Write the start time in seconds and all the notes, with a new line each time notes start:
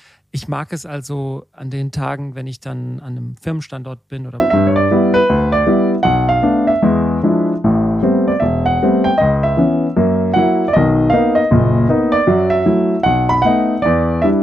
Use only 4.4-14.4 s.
4.50 G2 E5
4.67 C#5
4.76 D5
4.91 G3 B3 E4
5.14 B4
5.29 D2
5.52 D5
5.67 G3 B3 E4
6.03 B1 F#5
6.29 F5
6.42 A3 B3 D4
6.67 E5
6.82 E2 G#3
7.23 F3 G#3 D4 E4
7.64 A1 A2
8.03 G3 A3 B3 C4
8.28 D5
8.40 E1 E5
8.66 F#5
8.82 G3 A3 B3 C4
9.04 G5
9.18 C#2 D#5
9.43 E5
9.57 E3 B3 C#4
9.97 F#2 A#3
10.34 F#3 A#3 E4 F#5
10.68 D5
10.73 B1 D#3 D#5
11.10 A#3 B3 D#4 F5
11.35 D#5
11.51 F#1 A#2
11.89 A#3 B3 D#4
12.12 D5
12.27 F#2 F#3
12.50 E5
12.66 F#3 A3 E4
13.03 B1 F#5
13.29 B5
13.42 A3 B3 D#4 F#5
13.82 E2 D5
14.22 G3 D4 E4 E5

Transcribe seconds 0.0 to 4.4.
Ich mag es also an den Tagen, wenn ich dann an einem Firmenstandort bin oder